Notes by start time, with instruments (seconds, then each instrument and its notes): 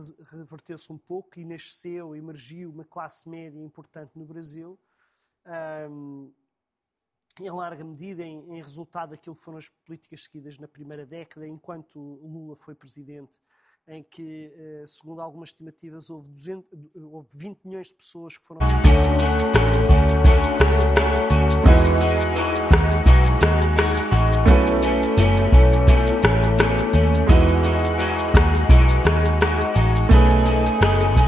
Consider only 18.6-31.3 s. Already playing: picked electric bass B1, clean electric guitar G#3 D#4 F#4
18.69 shaker
18.84 picked electric bass D2, clean electric guitar D3 A3 C#4 F#4, kick, ride, shaker
19.04 shaker
19.19 clean electric guitar A3 C#4 F#4, ride, shaker
19.39 shaker
19.53 picked electric bass A1, clean electric guitar D3 A3 C#4 F#4, cross-stick, ride, shaker
19.73 shaker
19.89 picked electric bass D2, clean electric guitar A3 C#4 F#4, kick, ride, shaker
20.09 shaker
20.24 clean electric guitar D3 A3 C#4 F#4, kick, ride, shaker
20.44 shaker
20.59 picked electric bass C#2, clean electric guitar C#4 F#4, cross-stick, ride, shaker
20.64 clean electric guitar A3
20.80 shaker
20.96 clean electric guitar A3 C#4 F#4, cross-stick, ride, shaker
21.15 shaker
21.30 picked electric bass D2, clean electric guitar C#4 F#4, ride, shaker
21.34 clean electric guitar A3
21.51 shaker
21.63 picked electric bass E2, clean electric guitar E3 G#3 D#4, upright piano G#3 D#4 E4 F#4, kick, ride, shaker
21.68 clean electric guitar F#4, upright piano B4
21.85 shaker
22.01 clean electric guitar G#3 D#4 F#4, ride, shaker
22.21 shaker
22.35 clean electric guitar E3 G#3 D#4 F#4, ride, shaker
22.55 shaker
22.70 picked electric bass D#2, clean electric guitar G#3 D#4 F#4, kick, cross-stick, ride, shaker
22.91 shaker
23.06 picked electric bass B1, clean electric guitar E3 G#3 D#4 F#4, kick, ride, shaker
23.26 shaker
23.41 picked electric bass D#2, clean electric guitar G#3 D#4 F#4, cross-stick, ride, shaker
23.62 shaker
23.76 clean electric guitar G#3 D#4 F#4, cross-stick, ride, shaker
23.97 shaker
24.11 picked electric bass A1, clean electric guitar G#3 D#4 F#4, ride, shaker
24.33 shaker
24.45 picked electric bass B1, clean electric guitar B2 E3 A3 C#4, upright piano A3 C#4 E4 F#4, kick, ride, shaker
24.51 upright piano B4
24.67 shaker
24.82 clean electric guitar E3 A3 C#4, ride, shaker
25.03 shaker
25.17 picked electric bass F#1, clean electric guitar B2 E3 A3 C#4, ride, shaker
25.37 shaker
25.52 picked electric bass B1, clean electric guitar E3 A3 C#4, kick, ride, shaker
25.73 shaker
25.87 clean electric guitar B2 E3 A3 C#4, kick, ride, shaker
26.07 shaker
26.22 picked electric bass A1, clean electric guitar E3 A3 C#4, cross-stick, ride, shaker
26.43 shaker
26.57 clean electric guitar B2 E3 A3 C#4, cross-stick, ride, shaker
26.79 shaker
26.92 picked electric bass D#2, clean electric guitar A3 C#4, ride, shaker
27.14 shaker
27.27 picked electric bass E2, clean electric guitar E3 G#3 D#4 F#4, upright piano G#3 D#4 E4 F#4, kick, ride, shaker
27.32 upright piano B4
27.49 shaker
27.63 clean electric guitar G#3 D#4 F#4, ride, shaker
27.84 shaker
27.98 clean electric guitar E3 G#3 D#4 F#4, ride, shaker
28.19 shaker
28.34 picked electric bass D#2, clean electric guitar G#3 D#4 F#4, kick, cross-stick, ride, shaker
28.55 shaker
28.69 picked electric bass B1, clean electric guitar E3 G#3 D#4 F#4, kick, ride, shaker
28.89 shaker
29.04 picked electric bass D#2, clean electric guitar G#3 D#4 F#4, cross-stick, ride, shaker
29.25 shaker
29.41 clean electric guitar G#3 D#4 F#4, cross-stick, ride, shaker
29.60 shaker
29.74 picked electric bass A1, clean electric guitar G#3 D#4 F#4, ride, shaker
29.96 shaker
30.09 picked electric bass B1, clean electric guitar B2 A3 D#4, upright piano A3 C#4 D#4 G#4, kick, ride, shaker
30.13 clean electric guitar G#4, upright piano B4
30.30 shaker
30.45 clean electric guitar D#4 G#4, ride, shaker
30.49 clean electric guitar A3
30.66 shaker
30.81 picked electric bass F#1, clean electric guitar B2 A3 D#4 G#4, cross-stick, ride, shaker
31.00 shaker
31.16 picked electric bass B1, clean electric guitar A3 D#4 G#4, kick, ride, shaker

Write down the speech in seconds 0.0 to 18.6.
reverteu-se um pouco e nasceu, emergiu uma classe média importante no Brasil, um, em larga medida em, em, resultado daquilo que foram as políticas seguidas na primeira década, enquanto Lula foi presidente, em que, eh, segundo algumas estimativas, houve, 200, houve 20 milhões de pessoas que foram